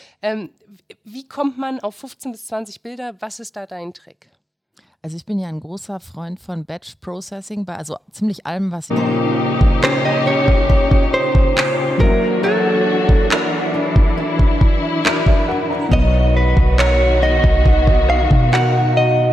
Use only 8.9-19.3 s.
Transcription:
8.90 11.95 A#2 medium
8.90 11.97 C#3 medium
8.90 11.95 F3 medium
8.90 11.96 C#4 medium
8.90 11.96 D#4 medium
8.90 11.97 G4 medium
8.90 12.01 A#4 medium
8.96 11.99 A#3 medium
8.96 9.83 C5 medium
9.61 kick medium
9.83 10.25 C#4 medium
9.83 10.68 G4 medium
9.83 10.05 C5 medium
9.83 clap loud
10.05 10.27 D#5 medium
10.26 11.55 C#4 medium
10.26 11.14 C#5 loud
10.48 kick medium
10.69 11.56 G4 medium
10.69 kick medium
10.91 kick medium
11.14 12.03 C5 medium
11.35 kick medium
11.56 12.09 C#4 medium
11.56 12.09 G4 medium
11.56 12.09 C5 medium
11.56 clap loud
11.97 15.88 E3 medium
11.97 14.99 F#3 medium
11.97 12.43 F#3 medium
11.97 15.01 A#3 medium
11.97 15.88 D4 medium
11.97 15.00 E4 medium
11.97 15.00 F#4 medium
11.97 13.72 F#4 medium
11.97 12.44 A#4 medium
11.97 kick loud
12.02 15.02 D5 medium
12.02 15.02 E5 medium
12.43 15.91 F#3 medium
12.43 13.27 A4 medium
12.43 13.31 A#4 medium
13.09 kick medium
13.30 13.73 D4 medium
13.30 14.16 E4 medium
13.30 15.05 A#4 medium
13.30 clap loud
13.74 15.03 D4 medium
13.74 15.89 E4 medium
13.96 kick loud
14.17 15.04 E4 medium
14.39 kick medium
14.61 kick medium
15.04 16.00 D4 medium
15.04 16.00 E4 medium
15.04 15.26 F#4 medium
15.04 15.94 A#4 medium
15.04 15.26 D5 medium
15.04 clap loud
15.26 15.47 E5 medium
15.26 kick medium
15.48 15.69 A#4 medium
15.48 15.69 F#5 medium
15.70 16.11 D5 medium
15.70 16.11 A#5 medium
15.89 16.54 B1 loud
15.89 19.33 B2 medium
15.89 19.33 D#3 medium
15.89 19.33 F#3 medium
15.89 19.33 B3 medium
15.89 19.33 D#4 medium
15.89 19.33 F#4 medium
15.89 kick loud
15.93 19.33 B4 medium
15.93 19.33 C#5 medium
15.93 16.36 D#5 medium
16.37 16.79 B4 medium
16.57 17.40 B1 medium
16.57 kick medium
16.78 17.22 D#4 medium
16.78 17.64 F#4 medium
16.78 18.52 A#4 medium
16.78 17.23 C#5 medium
16.78 clap loud
17.22 18.52 D#4 medium
17.22 18.09 D#5 medium
17.44 18.27 B1 medium
17.44 kick loud
17.65 18.52 F#4 medium
17.65 kick medium
17.87 kick medium
18.10 18.53 F5 medium
18.31 19.33 B2 loud
18.31 kick medium
18.52 19.33 D#4 medium
18.52 19.33 F#4 medium
18.52 19.33 A#4 medium
18.52 18.97 F#5 loud
18.52 clap loud
18.97 19.33 D#5 loud

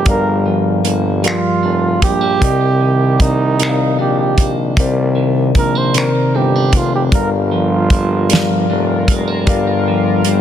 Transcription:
0.00 0.45 F3 medium
0.00 0.05 G3 medium
0.00 0.84 A#3 medium
0.00 1.63 D4 medium
0.00 0.06 G4 medium
0.00 0.14 A#4 medium
0.00 0.08 D5 medium
0.00 2.44 G5 medium
0.05 0.81 G1 medium
0.05 2.42 G2 medium
0.05 0.80 G3 medium
0.05 0.81 G4 medium
0.05 0.13 G#4 medium
0.05 0.82 D5 medium
0.05 0.82 F5 medium
0.05 kick loud
0.05 closed hi-hat medium
0.09 0.45 A#4 medium
0.14 0.84 A#4 medium
0.46 1.22 F3 medium
0.85 1.32 G1 medium
0.85 2.02 A#3 medium
0.85 closed hi-hat medium
1.22 2.49 F3 medium
1.22 1.98 G3 medium
1.22 1.99 F4 medium
1.22 1.98 G4 medium
1.22 1.99 A#4 medium
1.22 1.99 D5 medium
1.22 2.00 F5 medium
1.22 closed hi-hat medium
1.28 finger snap loud
1.63 2.04 F1 medium
1.63 2.83 D4 medium
2.02 2.44 A#1 medium
2.02 2.21 G#3 medium
2.02 3.22 G4 loud
2.02 kick medium
2.02 closed hi-hat medium
2.21 2.49 A#3 soft
2.40 4.01 C2 loud
2.40 3.15 C3 medium
2.40 4.75 C3 medium
2.40 3.16 C4 medium
2.40 3.16 A#4 medium
2.40 3.17 D5 medium
2.40 3.17 D#5 medium
2.40 kick medium
2.40 closed hi-hat medium
2.80 3.58 D#3 medium
3.20 4.37 A#3 medium
3.20 3.99 D#4 medium
3.20 kick medium
3.20 closed hi-hat medium
3.59 4.34 C3 medium
3.59 5.14 D#3 medium
3.59 4.34 C4 medium
3.59 4.34 A#4 medium
3.59 4.35 D5 medium
3.59 3.68 D#5 medium
3.59 closed hi-hat medium
3.63 finger snap loud
3.69 4.39 F5 medium
3.99 4.35 A#1 medium
3.99 6.34 D4 medium
3.99 4.17 G4 medium
4.19 4.55 G4 medium
4.38 4.73 A#1 medium
4.38 5.55 A#3 medium
4.38 kick medium
4.38 closed hi-hat medium
4.77 5.52 C2 loud
4.77 7.12 C3 medium
4.77 5.52 C3 medium
4.77 5.52 C4 medium
4.77 5.53 A#4 medium
4.77 5.53 D5 medium
4.77 kick loud
4.77 closed hi-hat medium
4.81 5.53 C5 loud
5.15 5.94 D#3 soft
5.55 6.07 A#1 medium
5.55 5.75 G#3 medium
5.55 5.79 A#4 medium
5.55 kick medium
5.55 closed hi-hat medium
5.75 6.73 A#3 soft
5.75 5.99 C5 medium
5.94 6.69 C3 medium
5.94 7.21 D#3 medium
5.94 6.69 C4 medium
5.94 6.70 A#4 medium
5.94 6.38 A#4 medium
5.94 6.70 C5 medium
5.94 6.70 D5 medium
5.94 closed hi-hat medium
5.98 finger snap loud
6.34 6.75 G1 medium
6.34 6.56 C4 medium
6.34 6.78 G4 medium
6.56 7.21 D4 medium
6.73 7.08 F1 medium
6.73 7.91 A#3 medium
6.73 kick medium
6.73 closed hi-hat medium
6.77 6.95 F4 medium
6.95 7.03 G4 medium
7.12 8.66 G1 loud
7.12 9.47 G2 medium
7.12 7.86 G3 medium
7.12 10.40 G3 medium
7.12 10.40 F4 medium
7.12 7.87 G4 medium
7.12 7.87 A#4 medium
7.12 10.40 A#4 medium
7.12 7.30 A#4 medium
7.12 7.88 D5 medium
7.12 7.88 F5 medium
7.12 kick loud
7.12 closed hi-hat medium
7.51 8.29 F3 medium
7.51 8.67 F4 medium
7.90 9.08 A#3 medium
7.90 kick loud
7.90 closed hi-hat medium
8.29 9.87 F3 medium
8.29 9.04 G3 medium
8.29 9.04 G4 medium
8.29 9.05 A#4 medium
8.29 9.05 D5 medium
8.29 9.06 F5 medium
8.29 closed hi-hat medium
8.33 snare loud
8.70 9.05 F1 medium
8.70 10.40 D4 medium
9.08 9.44 F1 medium
9.08 9.28 G#3 medium
9.08 kick medium
9.08 closed hi-hat medium
9.28 10.26 A#3 soft
9.45 10.22 G1 medium
9.45 10.40 G2 medium
9.45 10.21 G3 loud
9.45 10.21 G4 medium
9.45 10.22 A#4 medium
9.45 10.22 D5 medium
9.45 10.23 F5 loud
9.45 kick medium
9.45 closed hi-hat medium
9.88 10.40 F3 medium
10.24 10.40 G1 medium
10.24 10.40 A#3 medium
10.24 closed hi-hat medium

